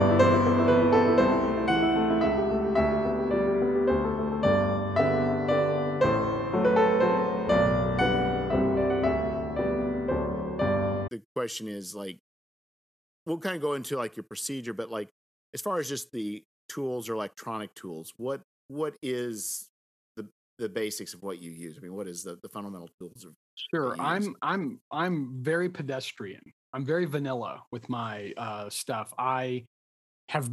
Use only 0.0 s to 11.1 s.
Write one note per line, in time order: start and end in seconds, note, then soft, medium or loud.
0.00 1.15 G1 medium
0.00 1.16 G2 medium
0.00 0.18 B3 medium
0.00 0.10 E4 medium
0.00 0.22 D5 loud
0.10 0.30 E4 medium
0.19 0.41 E3 medium
0.19 0.69 C5 loud
0.34 0.53 E4 medium
0.47 0.66 B3 medium
0.59 0.78 E4 medium
0.68 0.90 E3 medium
0.68 0.94 B4 loud
0.82 1.02 E4 medium
0.93 1.15 B3 medium
0.93 1.19 A4 loud
1.07 1.20 E4 medium
1.18 2.20 C2 medium
1.18 1.69 C5 loud
1.31 1.52 E4 medium
1.45 1.65 A3 medium
1.57 1.78 E4 medium
1.68 1.91 E3 medium
1.68 2.22 F#5 loud
1.82 2.04 E4 medium
1.96 2.18 A3 medium
2.10 2.23 E4 medium
2.21 2.76 C#2 medium
2.21 2.74 E5 medium
2.37 2.59 G4 medium
2.50 2.72 A3 medium
2.64 2.78 G4 medium
2.75 3.86 D2 medium
2.75 3.33 E5 medium
2.92 3.14 G4 soft
3.05 3.28 B3 soft
3.19 3.42 G4 medium
3.31 3.56 G3 medium
3.31 3.87 D5 medium
3.47 3.70 G4 medium
3.62 3.84 B3 medium
3.75 3.89 G4 medium
3.87 4.43 D2 medium
3.87 4.44 C5 medium
4.04 4.26 A4 medium
4.19 4.40 A3 soft
4.32 4.45 A4 soft
4.43 5.99 G1 medium
4.43 5.99 G2 medium
4.43 4.98 D5 loud
4.96 5.47 D3 medium
4.96 5.47 B3 medium
4.96 5.48 G4 medium
4.96 5.50 E5 loud
5.48 5.99 D3 medium
5.48 5.99 B3 medium
5.48 5.99 G4 medium
5.48 6.02 D5 loud
6.01 7.47 A1 medium
6.01 7.47 A2 medium
6.01 6.64 C5 loud
6.53 6.98 F#3 medium
6.53 6.99 A3 medium
6.53 6.99 F#4 medium
6.65 6.77 B4 loud
6.76 7.02 A4 loud
7.00 7.47 F#3 medium
7.00 7.47 A3 medium
7.00 7.48 F#4 medium
7.00 7.50 C5 loud
7.46 8.47 B0 medium
7.46 8.00 D5 loud
7.51 8.50 B1 medium
7.99 8.49 G3 medium
7.99 8.49 D4 medium
7.99 8.49 B4 medium
7.99 8.52 F#5 loud
8.50 9.04 C1 medium
8.50 9.04 C2 medium
8.50 9.02 G3 soft
8.50 9.02 C4 soft
8.50 9.02 G4 soft
8.50 8.78 E5 medium
8.77 8.91 D5 medium
8.90 9.04 F#5 medium
9.03 10.06 D1 medium
9.03 10.08 D2 medium
9.03 9.58 E5 medium
9.56 10.07 G3 soft
9.56 10.07 B3 soft
9.56 10.08 G4 soft
9.56 10.10 D5 medium
10.08 10.61 D1 soft
10.08 10.61 D2 medium
10.08 10.58 F#3 soft
10.08 10.59 D4 soft
10.08 10.59 A4 soft
10.08 10.61 C5 medium
10.59 11.08 G1 medium
10.59 11.08 G2 medium
10.59 11.08 D5 medium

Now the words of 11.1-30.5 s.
the question is like, we'll kind of go into like your procedure, but like as far as just the tools or electronic tools, what what is the the basics of what you use? I mean, what is the the fundamental tools of Sure. I'm I'm I'm very pedestrian. I'm very vanilla with my uh, stuff. I have